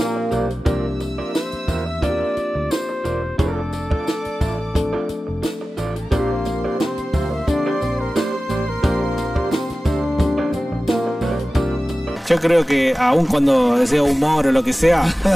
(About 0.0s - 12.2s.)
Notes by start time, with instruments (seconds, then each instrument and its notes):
Already playing: reed electric piano F3 A#3 C4 D4 G4, violin section C5 C6
0.00 trombone section A#2 A#3
0.16 muted clean electric guitar stroke
0.31 fingered electric bass B1, clean electric guitar G4 C5 D5, closed hi-hat, tambourine
0.50 muted clean electric guitar stroke, closed hi-hat
0.65 fingered electric bass C2, reed electric piano E3 A#3 C4 D4 G4, clean electric guitar F4 A#4 D5, violin section E5 E6, kick, closed hi-hat, tambourine
0.71 reed electric piano F3
1.00 muted clean electric guitar stroke, closed hi-hat, tambourine
1.18 clean electric guitar F4 A#4 D5
1.34 flugelhorn C5, muted clean electric guitar stroke, snare, closed hi-hat, tambourine
1.52 muted fingered electric bass stroke, closed hi-hat
1.68 fingered electric bass E2, clean electric guitar F4 A#4 E5, kick, closed hi-hat, tambourine
1.86 flugelhorn E5, muted clean electric guitar stroke
2.01 reed electric piano A#3 C4 D4 F4, clean electric guitar F4 A#4 D5, flugelhorn D5, kick, closed hi-hat
2.10 reed electric piano G4
2.37 muted clean electric guitar stroke, muted fingered electric bass stroke, closed hi-hat
2.55 fingered electric bass D2, muted clean electric guitar stroke
2.71 flugelhorn C5, muted clean electric guitar stroke, snare, closed hi-hat, tambourine
2.89 muted clean electric guitar stroke
3.04 fingered electric bass E1, clean electric guitar F4 A#4 D5, closed hi-hat, tambourine
3.23 muted clean electric guitar stroke
3.38 fingered electric bass F1, reed electric piano F3 A3 C4 D4 G#4, clean electric guitar F4 A4 D5, flugelhorn A4, violin section D5 D6, kick, closed hi-hat, tambourine
3.47 reed electric piano A4
3.73 muted clean electric guitar stroke, closed hi-hat, tambourine
3.91 clean electric guitar F4 A4 D5, kick
4.07 muted clean electric guitar stroke, snare, closed hi-hat, tambourine
4.25 muted fingered electric bass stroke, closed hi-hat
4.41 fingered electric bass A1, clean electric guitar F4 A4 E5, kick, closed hi-hat, tambourine
4.59 muted clean electric guitar stroke
4.74 reed electric piano F3 A3 C4 D4 A4, muted clean electric guitar stroke, kick, closed hi-hat
4.93 clean electric guitar F4 A4 D5
5.09 muted clean electric guitar stroke, muted fingered electric bass stroke, closed hi-hat, tambourine
5.27 fingered electric bass F1, muted clean electric guitar stroke
5.43 muted clean electric guitar stroke, snare, closed hi-hat, tambourine
5.61 violin section D4 D5, muted clean electric guitar stroke
5.70 violin section E4 E5
5.77 fingered electric bass A1, clean electric guitar F4 A4 D5, violin section F4 F5, closed hi-hat, tambourine
5.88 violin section G4 G5
5.96 violin section A4 A5, muted clean electric guitar stroke, closed hi-hat
6.05 violin section A#4 A#5
6.11 fingered electric bass A#1, trombone section A#2 A#3, reed electric piano F3 A#3 C4 D4 F4, clean electric guitar G4 C5 D5, violin section C5 C6, kick, closed hi-hat, tambourine, muted conga
6.19 reed electric piano G4
6.45 muted clean electric guitar stroke, closed hi-hat, tambourine, muted conga
6.64 clean electric guitar G4 C5 D5
6.79 trombone section C3 C4, flugelhorn C5, muted clean electric guitar stroke, snare, closed hi-hat, tambourine, high conga
6.98 muted fingered electric bass stroke, closed hi-hat
7.13 fingered electric bass D2, trombone section A#2 A#3, clean electric guitar G4 C5 E5, kick, open hi-hat, tambourine, muted conga, low conga
7.32 flugelhorn E5, muted clean electric guitar stroke
7.47 trombone section D3 D4, reed electric piano F3 A#3 C4 D4 G4, flugelhorn D5, muted clean electric guitar stroke, kick, closed hi-hat, tambourine, muted conga
7.66 clean electric guitar G4 C5 D5
7.81 fingered electric bass A#1, trombone section C3 C4, muted clean electric guitar stroke, closed hi-hat, tambourine
8.00 flugelhorn A#4, muted clean electric guitar stroke
8.16 clean electric guitar G4 C5 D5, flugelhorn C5, snare, closed hi-hat, tambourine, high conga
8.33 muted clean electric guitar stroke
8.49 fingered electric bass A1, clean electric guitar G4 C5 D5, closed hi-hat, tambourine, high conga
8.67 flugelhorn A#4, muted clean electric guitar stroke
8.83 fingered electric bass A#1, trombone section A#2 A#3, reed electric piano F3 A#3 C4 D4 G4, clean electric guitar G4 C5 D5, kick, closed hi-hat, tambourine
9.17 muted clean electric guitar stroke, closed hi-hat, tambourine, muted conga
9.36 clean electric guitar G4 C5 D5, kick
9.51 trombone section C3 C4, muted clean electric guitar stroke, snare, closed hi-hat, tambourine, high conga
9.70 muted fingered electric bass stroke, snare, closed hi-hat
9.85 fingered electric bass D2, trombone section D3 D4, clean electric guitar G4 C5 E5, kick, closed hi-hat, tambourine, muted conga
10.04 muted clean electric guitar stroke
10.18 reed electric piano F3 A#3 C4 C#4 G4, muted clean electric guitar stroke, kick, closed hi-hat, tambourine, muted conga, low conga
10.26 reed electric piano D4
10.38 clean electric guitar G4 C5 D5
10.52 trombone section C3 C4, muted clean electric guitar stroke, muted fingered electric bass stroke, closed hi-hat, tambourine, low conga
10.72 fingered electric bass A#1, muted clean electric guitar stroke
10.87 trombone section A#2 A#3, muted clean electric guitar stroke, snare, closed hi-hat, tambourine, high conga
11.07 muted clean electric guitar stroke
11.21 fingered electric bass B1, clean electric guitar G4 C5 D5, violin section A4 A5, open hi-hat, tambourine, high conga
11.31 violin section A#4 A#5
11.39 violin section C5 C6, muted clean electric guitar stroke, closed hi-hat
11.48 violin section D5 D6
11.54 fingered electric bass C2, reed electric piano F3 A#3 C4 D4 G4, clean electric guitar F4 A#4 D5, violin section E5 E6, kick, closed hi-hat, tambourine, muted conga
11.89 muted clean electric guitar stroke, closed hi-hat, tambourine, muted conga
12.07 clean electric guitar F4 A#4 D5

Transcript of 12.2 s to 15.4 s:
Yo creo que aun cuando sea humor o lo que sea,